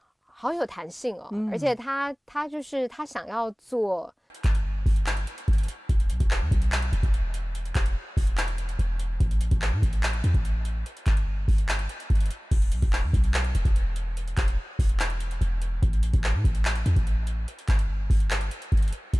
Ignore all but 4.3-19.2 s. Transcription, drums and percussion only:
4.35 closed hi-hat medium
4.44 kick loud
4.44 clap medium
4.44 closed hi-hat medium
4.55 closed hi-hat medium
4.86 kick medium
4.86 open hi-hat medium
4.96 closed hi-hat medium
5.07 clap loud
5.07 closed hi-hat medium
5.17 closed hi-hat medium
5.27 closed hi-hat medium
5.38 closed hi-hat medium
5.48 kick loud
5.48 closed hi-hat soft
5.53 closed hi-hat soft
5.58 closed hi-hat medium
5.63 closed hi-hat medium
5.68 closed hi-hat medium
5.89 kick loud
5.89 closed hi-hat medium
6.00 closed hi-hat medium
6.10 closed hi-hat medium
6.20 kick medium
6.20 closed hi-hat medium
6.31 clap loud
6.51 kick medium
6.51 closed hi-hat medium
6.62 closed hi-hat medium
6.72 clap loud
6.72 closed hi-hat medium
6.82 closed hi-hat medium
6.93 closed hi-hat medium
7.03 kick loud
7.03 closed hi-hat medium
7.14 closed hi-hat medium
7.34 closed hi-hat medium
7.55 closed hi-hat medium
7.65 closed hi-hat medium
7.75 kick loud
7.75 clap medium
7.75 closed hi-hat medium
7.86 closed hi-hat medium
8.17 kick medium
8.17 open hi-hat medium
8.27 closed hi-hat medium
8.38 clap loud
8.38 closed hi-hat medium
8.48 closed hi-hat medium
8.58 closed hi-hat medium
8.69 closed hi-hat medium
8.79 closed hi-hat medium
8.99 closed hi-hat medium
9.20 kick loud
9.20 closed hi-hat medium
9.31 closed hi-hat medium
9.41 closed hi-hat medium
9.51 kick medium
9.51 closed hi-hat medium
9.62 clap loud
9.82 kick medium
9.82 closed hi-hat medium
9.93 closed hi-hat medium
10.03 clap loud
10.03 closed hi-hat medium
10.13 closed hi-hat medium
10.24 closed hi-hat medium
10.34 kick loud
10.34 closed hi-hat medium
10.45 closed hi-hat medium
10.65 closed hi-hat medium
10.86 closed hi-hat medium
10.97 closed hi-hat medium
11.06 kick loud
11.06 clap medium
11.06 closed hi-hat medium
11.17 closed hi-hat medium
11.48 kick medium
11.48 open hi-hat medium
11.58 closed hi-hat medium
11.69 clap loud
11.69 closed hi-hat medium
11.79 closed hi-hat medium
11.89 closed hi-hat medium
12.00 closed hi-hat medium
12.10 kick loud
12.10 closed hi-hat soft
12.15 closed hi-hat soft
12.20 closed hi-hat medium
12.26 closed hi-hat medium
12.31 closed hi-hat medium
12.51 kick loud
12.51 closed hi-hat medium
12.51 crash loud
12.62 closed hi-hat medium
12.72 closed hi-hat medium
12.82 kick medium
12.82 closed hi-hat medium
12.93 clap loud
13.13 kick medium
13.13 closed hi-hat medium
13.24 closed hi-hat medium
13.34 clap loud
13.34 closed hi-hat medium
13.44 closed hi-hat medium
13.55 closed hi-hat medium
13.65 kick loud
13.65 closed hi-hat medium
13.76 closed hi-hat medium
13.96 closed hi-hat medium
14.17 closed hi-hat medium
14.28 closed hi-hat medium
14.37 kick loud
14.37 clap medium
14.37 closed hi-hat medium
14.48 closed hi-hat medium
14.79 kick medium
14.79 open hi-hat medium
14.89 closed hi-hat medium
15.00 clap loud
15.00 closed hi-hat medium
15.10 closed hi-hat medium
15.20 closed hi-hat medium
15.31 closed hi-hat medium
15.42 closed hi-hat medium
15.62 closed hi-hat medium
15.83 kick loud
15.83 closed hi-hat medium
15.93 closed hi-hat medium
16.03 closed hi-hat medium
16.14 kick medium
16.14 closed hi-hat medium
16.24 clap loud
16.44 kick medium
16.44 closed hi-hat medium
16.55 closed hi-hat medium
16.65 clap loud
16.65 closed hi-hat medium
16.75 closed hi-hat medium
16.86 closed hi-hat medium
16.96 kick loud
16.96 closed hi-hat medium
17.07 closed hi-hat medium
17.27 closed hi-hat medium
17.48 closed hi-hat medium
17.59 closed hi-hat medium
17.68 kick loud
17.68 clap loud
17.68 closed hi-hat medium
17.79 closed hi-hat medium
18.10 kick medium
18.10 open hi-hat medium
18.20 closed hi-hat medium
18.31 clap loud
18.31 closed hi-hat medium
18.41 closed hi-hat medium
18.51 closed hi-hat medium
18.62 closed hi-hat medium
18.72 kick medium
18.72 closed hi-hat soft
18.77 closed hi-hat soft
18.82 closed hi-hat medium
18.88 closed hi-hat medium
18.93 closed hi-hat medium
19.13 kick loud
19.13 closed hi-hat medium

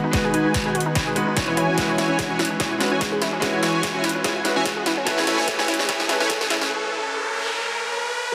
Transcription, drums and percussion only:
0.13 kick loud
0.13 snare medium
0.13 closed hi-hat medium
0.34 closed hi-hat medium
0.54 kick medium
0.54 snare medium
0.54 closed hi-hat medium
0.75 closed hi-hat soft
0.80 closed hi-hat medium
0.95 kick loud
0.95 snare medium
0.95 closed hi-hat medium
1.16 closed hi-hat medium
1.37 kick loud
1.37 snare medium
1.37 closed hi-hat medium
1.57 closed hi-hat medium
1.78 kick medium
1.78 snare medium
1.78 closed hi-hat medium
1.98 snare medium
1.98 closed hi-hat medium
2.19 kick medium
2.19 snare medium
2.19 closed hi-hat medium
2.39 snare medium
2.39 closed hi-hat soft
2.45 closed hi-hat medium
2.60 kick medium
2.60 snare medium
2.60 closed hi-hat medium
2.81 snare medium
2.81 closed hi-hat medium
3.01 kick loud
3.01 snare medium
3.01 closed hi-hat medium
3.22 snare medium
3.22 closed hi-hat medium
3.42 kick medium
3.42 snare medium
3.42 closed hi-hat medium
3.63 snare medium
3.63 closed hi-hat medium
3.83 kick medium
3.83 snare medium
3.83 closed hi-hat medium
4.04 snare medium
4.04 closed hi-hat soft
4.09 closed hi-hat medium
4.24 kick loud
4.24 snare medium
4.24 closed hi-hat medium
4.45 snare medium
4.45 closed hi-hat medium
4.66 kick loud
4.66 snare medium
4.66 closed hi-hat medium
4.86 snare medium
4.86 closed hi-hat medium
5.07 kick loud
5.07 snare medium
5.07 closed hi-hat medium
5.18 snare medium
5.27 snare medium
5.27 closed hi-hat medium
5.38 snare medium
5.48 kick loud
5.48 snare medium
5.48 closed hi-hat medium
5.59 snare medium
5.68 snare medium
5.68 closed hi-hat medium
5.74 closed hi-hat medium
5.79 snare medium
5.89 kick loud
5.89 snare loud
5.89 closed hi-hat medium
6.00 snare medium
6.09 snare loud
6.09 closed hi-hat medium
6.20 snare medium
6.30 kick loud
6.30 snare loud
6.30 closed hi-hat medium
6.41 snare medium
6.50 snare loud
6.50 closed hi-hat medium
6.61 snare medium

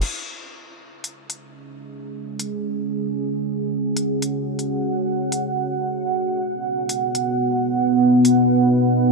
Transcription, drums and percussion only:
0.01 crash medium
1.04 open hi-hat medium
1.30 open hi-hat medium
2.39 open hi-hat medium
3.97 open hi-hat medium
4.22 open hi-hat medium
4.59 open hi-hat soft
5.32 open hi-hat medium
6.89 open hi-hat medium
7.15 open hi-hat medium
8.25 open hi-hat medium

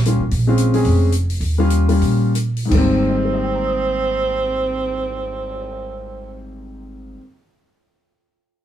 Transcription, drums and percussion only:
0.05 closed hi-hat soft
0.31 kick soft
0.31 open hi-hat soft
0.58 closed hi-hat medium
0.74 open hi-hat soft
0.85 kick soft
0.85 open hi-hat soft
1.12 closed hi-hat soft
1.30 open hi-hat soft
1.41 kick soft
1.41 open hi-hat soft
1.70 closed hi-hat soft
1.89 open hi-hat soft
2.02 kick soft
2.02 open hi-hat soft
2.35 closed hi-hat medium
2.57 open hi-hat soft
2.71 kick medium
2.71 crash medium
2.94 cymbal swell soft

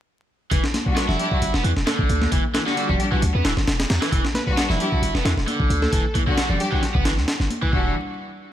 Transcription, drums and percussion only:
0.51 kick loud
0.51 closed hi-hat medium
0.64 snare medium
0.74 snare medium
0.74 closed hi-hat medium
0.74 high conga medium
0.86 kick loud
0.97 snare loud
0.97 closed hi-hat medium
1.09 snare soft
1.09 low conga medium
1.19 closed hi-hat medium
1.31 kick medium
1.42 closed hi-hat medium
1.54 snare medium
1.64 closed hi-hat medium
1.76 snare soft
1.87 snare loud
1.87 closed hi-hat medium
1.87 high conga medium
1.99 kick loud
2.09 closed hi-hat medium
2.22 snare soft
2.22 high conga medium
2.32 kick loud
2.32 closed hi-hat medium
2.55 snare loud
2.55 closed hi-hat medium
2.55 high conga medium
2.67 snare soft
2.77 closed hi-hat medium
2.89 kick medium
2.89 low conga loud
3.00 closed hi-hat medium
3.12 kick loud
3.22 closed hi-hat medium
3.45 snare loud
3.45 closed hi-hat medium
3.57 snare medium
3.67 snare loud
3.67 closed hi-hat medium
3.80 snare loud
3.80 closed hi-hat medium
3.90 snare loud
3.90 closed hi-hat medium
4.02 snare loud
4.02 closed hi-hat medium
4.12 kick loud
4.12 closed hi-hat medium
4.25 snare medium
4.34 snare medium
4.34 closed hi-hat medium
4.34 high conga medium
4.47 kick medium
4.57 snare loud
4.57 closed hi-hat medium
4.70 snare soft
4.70 low conga medium
4.80 closed hi-hat medium
4.92 kick loud
5.03 closed hi-hat medium
5.15 snare medium
5.25 snare loud
5.25 closed hi-hat medium
5.38 snare soft
5.47 closed hi-hat medium
5.47 high conga medium
5.60 kick medium
5.70 closed hi-hat medium
5.82 snare soft
5.82 high conga medium
5.93 kick loud
5.93 closed hi-hat medium
6.15 kick loud
6.15 closed hi-hat medium
6.15 high conga medium
6.27 kick loud
6.38 snare loud
6.38 closed hi-hat medium
6.50 low conga loud
6.60 closed hi-hat medium
6.72 kick loud
6.83 snare soft
6.83 closed hi-hat medium
6.95 kick medium
7.05 snare loud
7.05 closed hi-hat medium
7.17 snare soft
7.28 snare loud
7.28 closed hi-hat medium
7.40 snare soft
7.50 closed hi-hat medium
7.50 high conga medium
7.63 kick medium
7.73 kick loud

